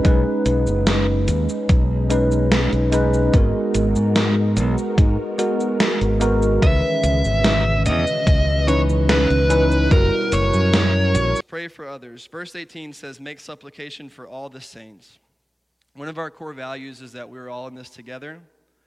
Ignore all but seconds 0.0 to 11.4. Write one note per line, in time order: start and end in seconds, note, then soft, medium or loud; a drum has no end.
0.00 0.03 G#3 loud
0.00 9.87 G#3 medium
0.00 2.05 G#3 medium
0.00 1.26 B3 medium
0.00 0.04 C#4 medium
0.00 0.05 D#4 medium
0.00 6.59 D#4 medium
0.00 0.06 B4 loud
0.04 0.23 B1 loud
0.04 2.05 C#4 medium
0.04 2.06 D#4 medium
0.04 2.06 B4 medium
0.04 kick loud
0.04 closed hi-hat medium
0.04 cabasa soft
0.46 0.64 B1 medium
0.46 closed hi-hat medium
0.46 cabasa medium
0.67 1.29 F#1 medium
0.67 cabasa soft
0.87 snare loud
0.87 closed hi-hat medium
0.87 cabasa soft
1.28 1.46 D#2 medium
1.28 3.32 C#4 medium
1.28 closed hi-hat medium
1.28 cabasa medium
1.49 cabasa soft
1.69 2.67 B1 medium
1.69 kick loud
1.69 closed hi-hat medium
1.69 cabasa soft
2.09 2.22 G#3 medium
2.09 2.22 C#4 medium
2.09 2.22 D#4 medium
2.09 2.22 B4 loud
2.09 closed hi-hat medium
2.09 cabasa medium
2.32 cabasa soft
2.52 snare loud
2.52 closed hi-hat medium
2.52 cabasa soft
2.73 3.29 B1 medium
2.73 closed hi-hat soft
2.92 3.29 G#3 loud
2.92 3.29 C#4 medium
2.92 3.29 D#4 medium
2.92 3.30 B4 loud
2.92 closed hi-hat medium
2.92 cabasa medium
3.14 cabasa soft
3.32 3.52 G#1 loud
3.32 5.34 G#3 medium
3.32 5.34 B3 medium
3.32 6.60 B3 medium
3.32 6.59 F#4 medium
3.32 5.35 F#4 medium
3.32 6.59 A#4 medium
3.32 5.35 A#4 medium
3.32 kick loud
3.32 closed hi-hat medium
3.32 cabasa soft
3.75 3.93 G#1 medium
3.75 closed hi-hat medium
3.75 cabasa medium
3.96 4.58 G#2 medium
3.96 cabasa soft
4.16 snare loud
4.16 closed hi-hat medium
4.16 cabasa soft
4.57 4.75 B1 medium
4.57 closed hi-hat medium
4.57 cabasa medium
4.78 cabasa soft
4.98 5.16 G#2 medium
4.98 kick loud
4.98 closed hi-hat medium
4.98 cabasa soft
5.38 5.50 G#3 medium
5.38 5.50 B3 medium
5.38 5.51 F#4 medium
5.38 5.51 A#4 loud
5.38 closed hi-hat medium
5.38 cabasa medium
5.60 cabasa soft
5.80 snare loud
5.80 closed hi-hat medium
5.80 cabasa soft
6.01 6.57 G#1 medium
6.01 closed hi-hat soft
6.20 6.57 G#3 medium
6.20 6.57 B3 medium
6.20 6.58 F#4 medium
6.20 6.58 A#4 loud
6.20 closed hi-hat medium
6.20 cabasa medium
6.42 cabasa soft
6.61 6.80 C#2 loud
6.61 11.41 B2 medium
6.61 9.88 C#3 medium
6.61 8.63 D#3 medium
6.61 8.62 E3 medium
6.61 9.88 B3 medium
6.61 8.63 C#4 medium
6.61 9.88 C#4 medium
6.61 8.64 B4 medium
6.61 7.82 E5 loud
6.61 kick loud
6.61 closed hi-hat medium
6.61 cabasa soft
7.04 7.21 C#2 medium
7.04 closed hi-hat medium
7.04 cabasa medium
7.24 7.87 G#1 medium
7.24 cabasa soft
7.44 snare loud
7.44 closed hi-hat medium
7.44 cabasa soft
7.86 8.04 E2 medium
7.86 8.68 D#5 loud
7.86 closed hi-hat medium
7.86 cabasa medium
8.07 cabasa soft
8.27 9.25 C#2 loud
8.27 kick loud
8.27 closed hi-hat medium
8.27 cabasa soft
8.67 8.79 E3 medium
8.67 8.79 C#4 medium
8.67 8.80 D#4 medium
8.67 8.80 B4 loud
8.67 8.79 C#5 loud
8.67 closed hi-hat medium
8.67 cabasa medium
8.89 cabasa soft
9.09 9.91 B4 medium
9.09 snare loud
9.09 closed hi-hat medium
9.09 cabasa soft
9.30 9.86 C#2 medium
9.30 closed hi-hat soft
9.49 9.86 E3 loud
9.49 9.86 C#4 medium
9.49 9.87 D#4 medium
9.49 9.87 B4 loud
9.49 closed hi-hat medium
9.49 cabasa medium
9.71 cabasa soft
9.90 10.09 F#1 loud
9.90 11.41 G3 medium
9.90 11.41 C#4 medium
9.90 11.41 E4 medium
9.90 11.41 F#4 medium
9.90 11.41 A#4 medium
9.90 10.34 A#4 loud
9.90 11.41 A#4 medium
9.90 kick loud
9.90 closed hi-hat medium
9.90 cabasa soft
10.32 10.50 F#1 medium
10.32 11.41 C#5 loud
10.32 closed hi-hat medium
10.32 cabasa medium
10.54 11.16 F#2 medium
10.54 cabasa soft
10.74 snare loud
10.74 closed hi-hat medium
10.74 cabasa soft
11.14 11.32 A#1 medium
11.14 closed hi-hat medium
11.14 cabasa medium
11.36 cabasa soft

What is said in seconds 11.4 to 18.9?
Pray for others. Verse 18 says, Make supplication for all the saints. One of our core values is that we're all in this together.